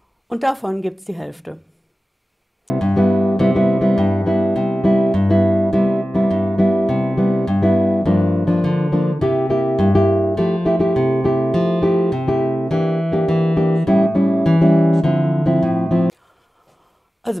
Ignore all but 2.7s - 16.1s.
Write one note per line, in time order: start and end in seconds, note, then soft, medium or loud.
2.81 3.36 G2 medium
2.96 3.35 G3 medium
2.96 3.35 B3 medium
2.96 3.35 E4 medium
3.39 3.94 C3 medium
3.39 3.49 G3 medium
3.39 3.49 B3 medium
3.39 3.50 E4 medium
3.55 3.79 G3 medium
3.55 3.79 B3 medium
3.55 3.79 E4 medium
3.81 4.21 G3 medium
3.81 4.21 B3 medium
3.81 4.21 E4 medium
3.98 4.53 G2 medium
4.26 4.80 G3 medium
4.26 4.80 B3 medium
4.26 4.80 E4 medium
4.56 5.11 C3 medium
4.84 5.11 G3 medium
4.84 5.12 B3 medium
4.84 5.12 E4 medium
5.14 5.69 G2 medium
5.30 5.68 G3 medium
5.30 5.68 B3 medium
5.30 5.68 E4 medium
5.73 6.28 C3 medium
5.73 6.00 G3 soft
5.73 6.00 B3 soft
5.73 6.00 E4 medium
6.14 6.54 G3 medium
6.14 6.54 B3 medium
6.14 6.54 E4 medium
6.31 6.86 G2 medium
6.58 7.12 G3 medium
6.58 7.13 B3 medium
6.58 7.13 E4 medium
6.89 7.44 C3 medium
7.17 7.45 G3 medium
7.17 7.45 B3 medium
7.17 7.45 E4 medium
7.47 8.02 G2 medium
7.62 8.01 G3 medium
7.62 8.01 B3 medium
7.62 8.01 E4 medium
8.05 8.60 G2 medium
8.05 8.44 F3 medium
8.05 8.44 A#3 medium
8.05 8.45 D4 medium
8.47 8.87 F3 medium
8.47 8.87 A#3 medium
8.47 8.87 D4 medium
8.64 9.19 D3 medium
8.92 9.11 F3 medium
8.92 9.11 A#3 medium
8.92 9.11 D4 medium
9.21 9.77 C3 medium
9.21 9.46 A#3 medium
9.21 9.46 E4 medium
9.21 9.46 G4 medium
9.50 9.89 A#3 medium
9.50 9.89 E4 soft
9.50 9.89 G4 medium
9.79 10.34 G2 medium
9.94 10.33 A#3 medium
9.94 10.34 E4 medium
9.94 10.34 G4 medium
10.37 10.93 F3 medium
10.37 10.55 A3 medium
10.37 10.55 E4 medium
10.37 10.55 G4 medium
10.65 10.75 A3 medium
10.65 10.75 E4 medium
10.65 10.75 G4 medium
10.79 11.19 A3 medium
10.79 11.20 E4 medium
10.79 11.20 G4 medium
10.96 11.51 C3 medium
11.24 11.78 A3 medium
11.24 11.79 E4 medium
11.24 11.79 G4 medium
11.54 12.09 F3 medium
11.82 12.10 A3 medium
11.82 12.10 E4 medium
11.82 12.10 G4 medium
12.12 12.68 C3 medium
12.27 12.66 A3 medium
12.27 12.66 E4 medium
12.27 12.67 G4 medium
12.71 13.26 E3 medium
12.71 12.98 A#3 medium
12.71 12.98 D4 soft
12.71 12.98 G4 medium
13.12 13.52 A#3 medium
13.12 13.52 D4 medium
13.12 13.53 G4 medium
13.29 13.84 E3 medium
13.56 13.76 A#3 medium
13.56 13.76 D4 medium
13.56 13.76 G4 medium
13.87 14.42 A2 medium
13.87 14.04 G3 medium
13.87 14.05 C#4 medium
13.87 14.05 E4 medium
14.15 14.54 G3 medium
14.15 14.55 C#4 medium
14.15 14.55 E4 medium
14.46 15.01 E3 medium
14.61 15.00 G3 medium
14.61 15.00 C#4 medium
14.61 15.00 E4 medium
15.04 15.59 D3 medium
15.04 15.43 F3 soft
15.04 15.43 C4 medium
15.04 15.43 E4 medium
15.46 15.86 F3 medium
15.46 15.86 C4 medium
15.46 15.86 E4 medium
15.63 16.10 A2 medium
15.91 16.10 F3 medium
15.91 16.10 C4 medium
15.91 16.10 E4 medium